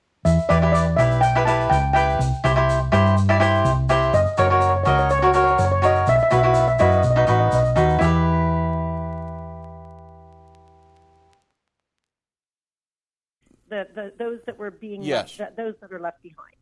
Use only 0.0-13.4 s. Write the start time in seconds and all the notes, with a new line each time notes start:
0.25 E2 E5, shaker
0.39 shaker
0.49 E2 E4 G4 B4 D5, shaker
0.62 E4 G4 B4
0.72 D5, shaker
0.97 B1 E4 G4 B4 E5, shaker
1.11 shaker
1.21 G5, shaker
1.35 E4 G4 B4, shaker
1.45 E4 G4 B4 A5, shaker
1.61 shaker
1.70 C#2 G5, shaker
1.93 E4 G4 B4 G5, shaker
2.10 shaker
2.19 C2, shaker
2.34 shaker
2.44 C2 E4 G4 C5, shaker
2.56 E4 G4 C5
2.70 shaker
2.92 G2 E4 G4 C5, shaker
3.06 shaker
3.17 shaker
3.29 E4 G4 D5, shaker
3.40 E4 G4 C5, shaker
3.55 shaker
3.64 C2, shaker
3.89 E4 G4 C5, shaker
4.02 shaker
4.13 F#1 D#5, shaker
4.26 shaker
4.37 F#1 F#4 A#4 C#5, shaker
4.47 F#4 A#4 C#5
4.52 C#5
4.60 C#5, shaker
4.69 C#5
4.76 C#5
4.83 C#2 F#4 A#4 C#5 D#5, shaker
4.90 C#5
4.98 C#5, shaker
5.10 C#5, shaker
5.19 F#4 A#4 C#5, shaker
5.23 C#5
5.33 F#4 A#4 C#5, shaker
5.44 C#5, shaker
5.51 C#5
5.58 F#1 C#5, shaker
5.65 C#5
5.71 C#5
5.82 F#4 A#4 C#5 D#5, shaker
5.95 shaker
6.06 B1 E5, shaker
6.16 E5, shaker
6.23 E5
6.31 B1 E4 F#4 B4 E5, shaker
6.39 E5
6.43 E4 F#4 B4 E5
6.53 E5, shaker
6.60 E5
6.67 E5, shaker
6.79 F#2 E4 F#4 B4 D#5, shaker
6.89 D#5, shaker
6.96 D#5
7.03 B1 D#5, shaker
7.10 D#5
7.16 D#4 F#4 B4 D#5
7.25 A1 D#4 F#4 B4 D#5, shaker
7.33 D#5
7.40 D#5
7.48 D#5, shaker
7.52 B1 D#5
7.63 D#5, shaker
7.75 D#2 D#4 F#4 B4, shaker
7.89 shaker
7.98 E2 E4 G4 E5, shaker
8.04 B4